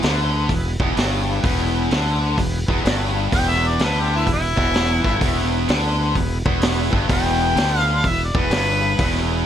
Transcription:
Already playing: tonewheel organ B3 E4 G#4 B4
0.02 fingered electric bass D2, distorted electric guitar D3, snare, open hi-hat
0.49 fingered electric bass E1, distorted electric guitar E2, kick, open hi-hat
0.80 fingered electric bass E1, distorted electric guitar E2, tonewheel organ B3 E4 G#4 D5, kick
0.97 fingered electric bass G1, distorted electric guitar G2, snare, open hi-hat
1.41 fingered electric bass E1, distorted electric guitar E2, tonewheel organ B3 E4 G#4 B4, kick, open hi-hat
1.80 tonewheel organ B3 E4 G#4 B4
1.91 fingered electric bass D2, distorted electric guitar D3, snare, open hi-hat
2.38 fingered electric bass E1, distorted electric guitar E2, kick, open hi-hat
2.66 fingered electric bass E1, distorted electric guitar E2, tonewheel organ B3 E4 G#4 B4, kick
2.85 fingered electric bass G1, distorted electric guitar G2, snare, open hi-hat
3.31 fingered electric bass E1, distorted electric guitar E2, tonewheel organ B3 E4 G#4 B4, harmonica G5, kick, open hi-hat
3.49 harmonica E5, snare
3.67 tonewheel organ B3 E4 G#4 B4, harmonica D5
3.79 fingered electric bass D2, distorted electric guitar D3, harmonica B4, snare, open hi-hat
4.00 harmonica G4
4.16 harmonica E4
4.25 fingered electric bass E1, distorted electric guitar E2, kick, open hi-hat
4.33 harmonica E4
4.55 fingered electric bass E1, distorted electric guitar E2, tonewheel organ B3 E4 G#4 B4, kick
4.59 snare
4.74 snare, open hi-hat
5.04 fingered electric bass G1, distorted electric guitar G2, kick
5.19 fingered electric bass E1, distorted electric guitar E2, tonewheel organ B3 E4 G#4, kick, open hi-hat
5.24 tonewheel organ B4
5.39 snare
5.59 tonewheel organ B3 E4 G#4 B4
5.68 fingered electric bass D2, distorted electric guitar D3, snare, open hi-hat
6.15 fingered electric bass E1, distorted electric guitar E2, kick, open hi-hat
6.45 fingered electric bass E1, distorted electric guitar E2, tonewheel organ B3 E4 G#4 B4, kick
6.61 snare, open hi-hat
6.91 fingered electric bass G1, distorted electric guitar G2, kick
7.08 fingered electric bass E1, distorted electric guitar E2, tonewheel organ B3 E4 G#4 B4, kick, open hi-hat
7.13 harmonica G5
7.26 snare
7.47 tonewheel organ B3 E4 G#4 B4
7.56 fingered electric bass D2, distorted electric guitar D3, snare, open hi-hat
7.79 harmonica F5
8.04 fingered electric bass E1, distorted electric guitar E2, harmonica E5, kick, open hi-hat
8.24 harmonica D5
8.33 fingered electric bass E1, distorted electric guitar E2, tonewheel organ B3 E4 G#4 B4, kick
8.38 harmonica B4
8.50 fingered electric bass G1, distorted electric guitar G2, snare, open hi-hat
8.96 fingered electric bass E1, distorted electric guitar E2, tonewheel organ B3 E4 G#4 B4, kick, open hi-hat
9.15 snare
9.35 tonewheel organ B3 E4 G#4 B4

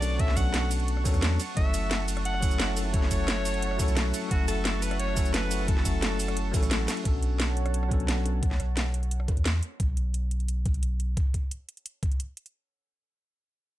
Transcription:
Already playing: sub bass B1, tine electric piano F#3 A3 B3 C#4 D4 A4, alto saxophone D5, analog synth pad F#5 A5 C#6
0.02 closed hi-hat, ride, high bongo, shaker
0.11 high bongo
0.17 tine electric piano F#3 B3 C#4 D4, alto saxophone E5, kick, closed hi-hat
0.22 tine electric piano A4
0.28 snare
0.37 sub bass B1, alto saxophone F#5, kick, cross-stick, closed hi-hat, ride, shaker
0.54 snare, closed hi-hat, high bongo
0.71 open hi-hat, ride, shaker
0.80 closed hi-hat
0.88 closed hi-hat
0.97 cross-stick
1.04 tine electric piano F#3 B3 C#4 D4 A4, kick, closed hi-hat, ride, high bongo, shaker
1.14 sub bass E2, cross-stick, closed hi-hat, shaker
1.22 snare, closed hi-hat, shaker
1.39 analog synth pad E5, closed hi-hat, ride, shaker
1.55 sub bass F#1, tine electric piano F#3 A3 C#4 E4, alto saxophone E5, kick, closed hi-hat
1.59 tine electric piano A4
1.74 closed hi-hat, ride, shaker
1.91 snare, closed hi-hat
2.08 closed hi-hat, ride, shaker
2.17 cross-stick, closed hi-hat
2.25 alto saxophone F#5, closed hi-hat
2.34 cross-stick
2.40 tine electric piano F#3 A3 C#4 E4, kick, closed hi-hat, ride, shaker
2.45 tine electric piano A4
2.51 closed hi-hat, shaker
2.60 snare, closed hi-hat, shaker
2.77 closed hi-hat, ride, high bongo, shaker
2.85 high bongo
2.92 tine electric piano F#3 A3 C#4 E4, alto saxophone C#5, kick, closed hi-hat
2.96 tine electric piano A4
3.02 snare
3.11 sub bass F#1, kick, cross-stick, closed hi-hat, ride, shaker
3.27 snare, closed hi-hat, high bongo
3.45 open hi-hat, ride, shaker
3.54 closed hi-hat
3.62 closed hi-hat
3.71 cross-stick
3.77 tine electric piano F#3 A3 C#4 E4, kick, closed hi-hat, ride, high bongo, shaker
3.82 tine electric piano A4
3.88 sub bass B1, closed hi-hat, shaker
3.97 snare, closed hi-hat, shaker
4.14 closed hi-hat, ride, shaker
4.29 sub bass F#1, tine electric piano F#3 A3 C#4 E4, alto saxophone F#4, kick, closed hi-hat
4.33 tine electric piano A4
4.48 alto saxophone A4, closed hi-hat, ride, shaker
4.65 snare, closed hi-hat
4.82 alto saxophone B4, closed hi-hat, ride, shaker
4.91 cross-stick, closed hi-hat
4.99 alto saxophone C#5, closed hi-hat
5.08 cross-stick
5.14 tine electric piano F#3 A3 C#4 E4, kick, closed hi-hat, ride, shaker
5.19 tine electric piano A4
5.25 closed hi-hat, shaker
5.34 alto saxophone B4, snare, closed hi-hat, shaker
5.51 closed hi-hat, ride, high bongo, shaker
5.60 high bongo
5.66 tine electric piano F#3 A3 C#4 E4, alto saxophone A4, kick, closed hi-hat
5.70 tine electric piano A4
5.77 snare
5.85 sub bass F#1, kick, cross-stick, closed hi-hat, ride, shaker
6.02 snare, closed hi-hat, high bongo
6.20 open hi-hat, ride, shaker
6.28 cross-stick, closed hi-hat
6.37 closed hi-hat
6.52 sub bass A1, tine electric piano F#3 A3 C#4 E4, kick, closed hi-hat, ride, high bongo, shaker
6.56 tine electric piano A4
6.63 cross-stick, closed hi-hat, shaker
6.71 snare, closed hi-hat, shaker
6.88 snare, closed hi-hat, ride, shaker
6.97 closed hi-hat
7.03 sub bass B1, tine electric piano F#3 B3 C#4 D4, analog synth pad C#5 F#5 A5, kick, closed hi-hat
7.08 tine electric piano A4
7.23 closed hi-hat
7.40 snare, closed hi-hat
7.57 closed hi-hat
7.66 cross-stick, closed hi-hat
7.74 closed hi-hat
7.83 cross-stick
7.89 tine electric piano F#3 B3 C#4 D4, kick, closed hi-hat
7.93 tine electric piano A4
8.00 closed hi-hat
8.08 snare, closed hi-hat
8.25 closed hi-hat, high bongo
8.43 kick, closed hi-hat
8.51 snare
8.60 sub bass B1, cross-stick, closed hi-hat
8.77 snare, closed hi-hat, high bongo
8.94 closed hi-hat
9.03 closed hi-hat
9.11 closed hi-hat
9.20 cross-stick
9.28 kick, closed hi-hat, high bongo
9.37 sub bass E2, closed hi-hat
9.46 snare, closed hi-hat
9.63 closed hi-hat
9.80 sub bass B1, kick, closed hi-hat
9.97 closed hi-hat
10.14 closed hi-hat
10.31 closed hi-hat
10.40 closed hi-hat
10.48 closed hi-hat
10.66 kick, closed hi-hat
10.74 closed hi-hat
10.83 closed hi-hat
11.00 closed hi-hat
11.17 kick, closed hi-hat
11.34 kick, closed hi-hat
11.51 closed hi-hat
11.69 closed hi-hat
11.77 closed hi-hat
11.86 closed hi-hat
12.03 kick, closed hi-hat
12.12 closed hi-hat
12.20 closed hi-hat
12.37 closed hi-hat
12.46 closed hi-hat

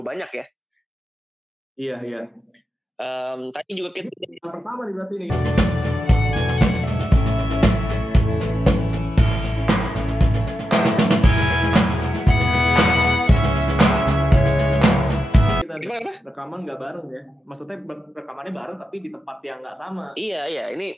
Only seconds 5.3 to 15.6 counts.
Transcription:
Already playing: picked electric bass E1, steel-string acoustic guitar E2 D3 E3 A3 D4 F#4 A4, flute section A4 D5 F#5 D6, fiddle D5
5.32 steel-string acoustic guitar F#4, snare
5.44 steel-string acoustic guitar A3 D4 F#4, snare
5.57 steel-string acoustic guitar E3 A3 D4 F#4, kick, snare
5.82 steel-string acoustic guitar D3 E3 A3 D4 F#4, snare
6.07 picked electric bass A1, steel-string acoustic guitar A4, fiddle F#5, kick, snare
6.21 steel-string acoustic guitar A3 D4 F#4
6.33 picked electric bass E1, steel-string acoustic guitar E2 E3 A3 D4, fiddle G#5, snare
6.37 steel-string acoustic guitar F#4
6.47 steel-string acoustic guitar A3 D4 F#4, snare
6.57 steel-string acoustic guitar E3 A3 D4, fiddle F#5, kick
6.61 steel-string acoustic guitar F#2 F#4, snare
6.72 steel-string acoustic guitar A3 D4 F#4, snare
6.83 steel-string acoustic guitar E3 A3, fiddle E5, snare
6.87 steel-string acoustic guitar G#2 D4 F#4
6.99 snare
7.11 picked electric bass A1, steel-string acoustic guitar A2 E3 A3 C#4 E4, flute section A4 C#5 E5 C#6, kick, snare
7.26 snare
7.38 steel-string acoustic guitar E4, snare
7.49 steel-string acoustic guitar A3 C#4 E4, snare
7.62 steel-string acoustic guitar A2 E3 A3 C#4 E4, kick, snare
7.88 steel-string acoustic guitar E3 A3 C#4 E4, snare
8.14 picked electric bass E2, steel-string acoustic guitar A4, kick, snare
8.27 steel-string acoustic guitar A3 C#4 E4
8.40 picked electric bass A1, steel-string acoustic guitar E2 E3 A3 C#4 E4, snare
8.52 steel-string acoustic guitar A3 C#4 E4
8.66 steel-string acoustic guitar A2 E3 A3 C#4 E4, kick, snare
8.78 steel-string acoustic guitar A3 C#4 E4
8.91 steel-string acoustic guitar E3 A3 C#4 E4, snare
9.16 picked electric bass A1, steel-string acoustic guitar A2 E3 A3 C#4 E4, flute section C#4 E4 A4 E5, kick, snare, crash, shaker
9.30 steel-string acoustic guitar A3 C#4 E4, snare
9.44 snare, shaker
9.56 steel-string acoustic guitar A3 C#4 E4, shaker
9.69 steel-string acoustic guitar A2 E3 A3 C#4 E4, snare, clap, shaker
9.81 steel-string acoustic guitar A3 C#4 E4, snare
9.94 picked electric bass A1, steel-string acoustic guitar E3 A3 C#4 E4, snare, shaker
10.08 snare, shaker
10.20 picked electric bass A1, kick, snare, shaker
10.32 steel-string acoustic guitar A3 C#4 E4, snare
10.47 snare, shaker
10.59 snare, shaker
10.71 steel-string acoustic guitar A2 E3 A3 C#4 E4, snare, clap, shaker
10.85 snare, shaker
10.97 steel-string acoustic guitar E3 A3 C#4 E4, snare, shaker
11.09 steel-string acoustic guitar A3 C#4 E4, snare
11.22 picked electric bass E1, steel-string acoustic guitar E2 B2 F#3 G#3 B3 E4, flute section E4 G#4 B4 F#5, trumpet E4, fiddle G#5, kick, snare, crash, shaker
11.36 steel-string acoustic guitar F#3 G#3 B3 E4, snare
11.50 snare, shaker
11.61 steel-string acoustic guitar F#3 G#3 B3 E4, snare
11.74 steel-string acoustic guitar E2 B2 F#3 G#3 B3 E4, snare, clap, shaker
11.87 steel-string acoustic guitar F#3 G#3 B3 E4, snare
12.00 steel-string acoustic guitar F#3 G#3 B3 E4, snare, shaker
12.13 steel-string acoustic guitar F#3 G#3 B3 E4, snare
12.27 picked electric bass E1, trumpet B3, fiddle F#5, kick, snare, shaker
12.38 steel-string acoustic guitar F#3 G#3 B3 E4, snare
12.50 steel-string acoustic guitar F#3 G#3 B3 E4, snare, shaker
12.63 steel-string acoustic guitar F#3 G#3 B3 E4, shaker
12.76 steel-string acoustic guitar E2 B2 F#3 G#3 B3 E4, snare, clap, shaker
13.02 steel-string acoustic guitar F#3 G#3 B3 E4, snare, shaker
13.18 shaker
13.28 picked electric bass C#2, steel-string acoustic guitar C#3 E3 G#3 B3 E4, flute section C#4 E5, trumpet C#4, fiddle E5, kick, snare, shaker
13.41 steel-string acoustic guitar G#3 B3 E4, snare
13.55 snare, shaker
13.66 steel-string acoustic guitar G#3 B3 E4, snare
13.79 steel-string acoustic guitar C#3 E3 G#3 B3 E4, trumpet C#4, fiddle E5, snare, clap, shaker
13.92 steel-string acoustic guitar G#3 B3 E4, snare
14.05 picked electric bass C#2, steel-string acoustic guitar E3 G#3 B3 E4, snare, shaker
14.18 steel-string acoustic guitar G#3 B3 E4
14.32 picked electric bass C#2, trumpet G#3, fiddle C#5, kick, snare, shaker
14.43 steel-string acoustic guitar G#3 B3 E4, snare
14.56 steel-string acoustic guitar E3 G#3 B3 E4, snare, shaker
14.69 steel-string acoustic guitar G#3 B3 E4, snare, shaker
14.82 steel-string acoustic guitar C#3 E3 G#3 B3 E4, snare, clap, shaker
15.09 steel-string acoustic guitar E3 G#3 B3 E4, snare, shaker
15.22 shaker
15.33 picked electric bass G#1, steel-string acoustic guitar G#2 E3 F#3 B3 E4 G#4, trumpet B3, flute section E4 F#5, fiddle E5, kick, snare, shaker
15.47 steel-string acoustic guitar F#3 B3 E4 G#4, snare

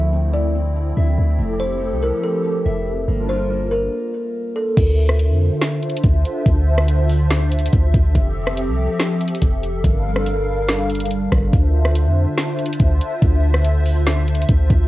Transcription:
Already playing: 808-style bass D2, analog synth pad D3 F3 A3 C4 E4, clean electric guitar C4 E4 E5, kalimba E5
0.12 clean electric guitar C4
0.33 clean electric guitar E4, kalimba D5
0.55 clean electric guitar C4
0.97 808-style bass D2, clean electric guitar E5
1.18 808-style bass D2
1.39 808-style bass F1, analog synth pad F3 G4 A4, clean electric guitar A3
1.60 clean electric guitar E4, kalimba C5
1.81 clean electric guitar A3
1.92 808-style bass C2
2.03 clean electric guitar E4, kalimba A#4
2.24 clean electric guitar A3, kalimba A4
2.66 808-style bass F1, clean electric guitar E5
3.08 808-style bass G1, analog synth pad G3 D4 F4 A#4, clean electric guitar A#3
3.29 clean electric guitar F4, kalimba C5
3.50 clean electric guitar A#3
3.71 clean electric guitar F4, kalimba A#4
4.56 kalimba A4
4.77 808-style bass D2, analog synth pad D3 D4 F4 C5 E5, kick, closed hi-hat, crash
5.09 cross-stick
5.19 closed hi-hat
5.30 808-style bass F2
5.62 snare, closed hi-hat
5.83 closed hi-hat
5.90 closed hi-hat
5.97 closed hi-hat
6.04 808-style bass D2, kick, closed hi-hat
6.25 closed hi-hat
6.46 808-style bass D2, kick, closed hi-hat
6.78 cross-stick
6.88 closed hi-hat
7.09 open hi-hat
7.31 snare, closed hi-hat
7.52 closed hi-hat
7.59 closed hi-hat
7.66 closed hi-hat
7.73 808-style bass D2, kick, closed hi-hat
7.94 808-style bass D2, kick, closed hi-hat
8.15 808-style bass F1, analog synth pad F3 C4 G4 A4, kick, closed hi-hat
8.47 cross-stick
8.57 closed hi-hat
8.68 808-style bass C2
9.00 snare, closed hi-hat
9.21 closed hi-hat
9.28 closed hi-hat
9.35 closed hi-hat
9.42 808-style bass F1, kick, closed hi-hat
9.63 closed hi-hat
9.84 808-style bass G1, analog synth pad G3 D4 A#4 F5, kick, closed hi-hat
10.16 cross-stick
10.26 closed hi-hat
10.69 snare, closed hi-hat
10.90 closed hi-hat
10.95 closed hi-hat
11.00 closed hi-hat
11.06 closed hi-hat
11.11 closed hi-hat
11.32 808-style bass G1, kick, cross-stick, closed hi-hat
11.53 808-style bass D2, analog synth pad D3 F4 C5 E5, kick, closed hi-hat
11.85 cross-stick
11.95 closed hi-hat
12.06 808-style bass F2
12.38 snare, closed hi-hat
12.59 closed hi-hat
12.66 closed hi-hat
12.73 closed hi-hat
12.80 808-style bass D2, kick, closed hi-hat
13.01 closed hi-hat
13.22 808-style bass D2, kick, closed hi-hat
13.54 cross-stick
13.64 closed hi-hat
13.86 open hi-hat
14.07 snare, closed hi-hat
14.28 closed hi-hat
14.35 closed hi-hat
14.42 closed hi-hat
14.49 808-style bass D2, kick, closed hi-hat
14.70 808-style bass D2, kick, closed hi-hat

